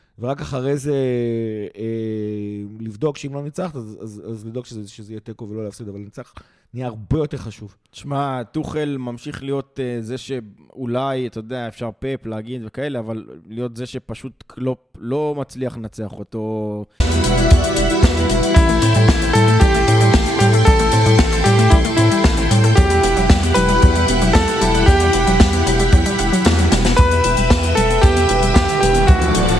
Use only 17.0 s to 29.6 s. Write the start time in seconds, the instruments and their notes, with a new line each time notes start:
Already playing: analog polysynth G3 E4 F#4 B4, string machine G3 E4 F#5 B5
17.00 analog synth bass E2
17.11 closed hi-hat
17.24 analog synth bass E1, closed hi-hat
17.37 analog polysynth G3 E4 F#4 D5, closed hi-hat
17.50 analog synth bass E2, kick, closed hi-hat
17.64 closed hi-hat
17.76 analog synth bass E1, closed hi-hat
17.90 analog polysynth G3 E4 F#4 B4, closed hi-hat
18.03 analog synth bass E2, kick, snare, closed hi-hat
18.17 closed hi-hat
18.29 analog synth bass E1, closed hi-hat
18.43 closed hi-hat
18.54 analog synth bass A1, synth arpeggio sound G3, electric grand piano E4, string machine A4 G5 C6, kick, closed hi-hat
18.69 synth arpeggio sound A3, closed hi-hat
18.82 analog synth bass A2, synth arpeggio sound C4, closed hi-hat
18.94 analog synth bass A2, synth arpeggio sound G3, closed hi-hat
19.08 analog synth bass A1, synth arpeggio sound A3, kick, snare, closed hi-hat
19.22 synth arpeggio sound C4, closed hi-hat
19.33 analog synth bass A2, synth arpeggio sound G3, electric grand piano A4, closed hi-hat
19.48 synth arpeggio sound A3, closed hi-hat
19.60 analog synth bass A1, synth arpeggio sound G3, electric grand piano G4, kick, closed hi-hat
19.74 synth arpeggio sound A3, closed hi-hat
19.88 analog synth bass A2, synth arpeggio sound C4, closed hi-hat
20.01 synth arpeggio sound G3, closed hi-hat
20.13 analog synth bass A1, synth arpeggio sound A3, kick, snare, closed hi-hat
20.26 synth arpeggio sound C4, closed hi-hat
20.39 analog synth bass A2, synth arpeggio sound G3, electric grand piano G4, closed hi-hat
20.53 synth arpeggio sound A3, closed hi-hat
20.65 analog synth bass A1, synth arpeggio sound G3, electric grand piano A4, kick, closed hi-hat
20.79 synth arpeggio sound A3, closed hi-hat
20.92 analog synth bass A2, synth arpeggio sound C4, closed hi-hat
21.06 analog synth bass A2, synth arpeggio sound G3, closed hi-hat
21.19 analog synth bass A1, synth arpeggio sound A3, kick, snare, closed hi-hat
21.32 synth arpeggio sound C4, closed hi-hat
21.44 analog synth bass A2, synth arpeggio sound G3, electric grand piano G4, closed hi-hat
21.58 synth arpeggio sound A3, closed hi-hat
21.70 analog synth bass A1, synth arpeggio sound G3, electric grand piano E4, kick, closed hi-hat
21.85 synth arpeggio sound A3, closed hi-hat
21.97 analog synth bass A2, synth arpeggio sound C4, electric grand piano E4, closed hi-hat
22.11 synth arpeggio sound G3, closed hi-hat
22.24 analog synth bass A1, synth arpeggio sound A3, kick, snare, closed hi-hat
22.37 synth arpeggio sound C4, closed hi-hat
22.51 analog synth bass A2, synth arpeggio sound G3, closed hi-hat
22.64 synth arpeggio sound A3, closed hi-hat
22.75 analog synth bass E2, synth arpeggio sound F#3, string machine E4 G4 F#5 B5, electric grand piano G4, kick, closed hi-hat
22.90 synth arpeggio sound G3, closed hi-hat
23.03 analog synth bass E1, synth arpeggio sound B3, closed hi-hat
23.16 analog synth bass E1, synth arpeggio sound F#3, closed hi-hat
23.30 analog synth bass E2, synth arpeggio sound G3, kick, snare, closed hi-hat
23.43 synth arpeggio sound B3, closed hi-hat
23.54 analog synth bass E1, synth arpeggio sound F#3, electric grand piano B4, closed hi-hat
23.68 synth arpeggio sound G3, closed hi-hat
23.82 analog synth bass E2, synth arpeggio sound F#3, kick, closed hi-hat
23.95 synth arpeggio sound G3, closed hi-hat
24.08 analog synth bass E1, synth arpeggio sound B3, closed hi-hat
24.22 synth arpeggio sound F#3, closed hi-hat
24.33 analog synth bass E2, synth arpeggio sound G3, electric grand piano A4, kick, snare, closed hi-hat
24.48 synth arpeggio sound B3, closed hi-hat
24.61 analog synth bass E1, synth arpeggio sound F#3, closed hi-hat
24.74 synth arpeggio sound G3, closed hi-hat
24.86 analog synth bass E2, synth arpeggio sound F#3, electric grand piano G4, kick, closed hi-hat
25.00 synth arpeggio sound G3, closed hi-hat
25.13 analog synth bass E1, synth arpeggio sound B3, closed hi-hat
25.27 analog synth bass E1, synth arpeggio sound F#3, closed hi-hat
25.40 analog synth bass E2, synth arpeggio sound G3, kick, snare, closed hi-hat
25.53 synth arpeggio sound B3, closed hi-hat
25.66 analog synth bass E1, synth arpeggio sound F#3, closed hi-hat
25.79 synth arpeggio sound G3, closed hi-hat
25.92 analog synth bass E2, synth arpeggio sound F#3, kick, closed hi-hat
26.06 synth arpeggio sound G3, closed hi-hat
26.19 analog synth bass E1, synth arpeggio sound E4, closed hi-hat
26.32 synth arpeggio sound F#3, closed hi-hat
26.45 analog synth bass E2, synth arpeggio sound E4, snare, closed hi-hat
26.58 synth arpeggio sound F#3, closed hi-hat
26.72 analog synth bass E1, synth arpeggio sound G3, snare, closed hi-hat
26.85 synth arpeggio sound B3, snare, closed hi-hat
26.96 analog synth bass E2, synth arpeggio sound G3, electric grand piano B4, string machine B4 E5 G5 E6, kick, closed hi-hat, riser
27.11 synth arpeggio sound B3, closed hi-hat
27.24 analog synth bass E1, synth arpeggio sound E4, closed hi-hat
27.37 analog synth bass E1, synth arpeggio sound G3, closed hi-hat
27.50 analog synth bass E2, synth arpeggio sound B3, kick, snare, closed hi-hat
27.63 synth arpeggio sound E4, closed hi-hat
27.75 analog synth bass E1, synth arpeggio sound G3, electric grand piano A4, closed hi-hat
27.90 synth arpeggio sound B3, closed hi-hat
28.01 analog synth bass E2, synth arpeggio sound G3, electric grand piano G4, kick, closed hi-hat
28.16 synth arpeggio sound B3, closed hi-hat
28.29 analog synth bass E1, synth arpeggio sound E4, closed hi-hat
28.43 synth arpeggio sound G3, closed hi-hat
28.54 analog synth bass E2, synth arpeggio sound B3, electric grand piano G4, kick, snare, closed hi-hat
28.69 synth arpeggio sound E4, closed hi-hat
28.80 analog synth bass E1, synth arpeggio sound G3, analog polysynth B3 E4, electric grand piano G4, closed hi-hat
28.94 synth arpeggio sound B3, closed hi-hat
29.07 analog synth bass D2, synth arpeggio sound F#3, electric grand piano F#4, string machine A4 D5 F#5 D6, kick, closed hi-hat
29.22 synth arpeggio sound A3, closed hi-hat
29.35 analog synth bass D1, synth arpeggio sound D4, closed hi-hat
29.48 analog synth bass D1, synth arpeggio sound F#3, closed hi-hat